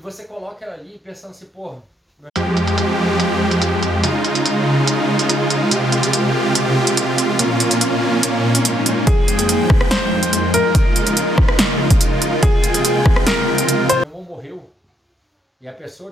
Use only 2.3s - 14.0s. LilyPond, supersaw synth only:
\new Staff \with { instrumentName = "Supersaw synth" } { \clef bass \time 4/4 \key f \minor \tempo 4 = 143 << { <f, aes g'>1 | <des ees' f'>1 | <c g'>1 | <bes, des'>1 |
<f, aes g''>1 | <des ees' f'>1 | <c g''>1 | } \\ { f1 | aes1~ | aes1 | bes1 |
f1 | r1 | aes1 | } >> }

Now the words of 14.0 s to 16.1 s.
irmão morreu. E a pessoa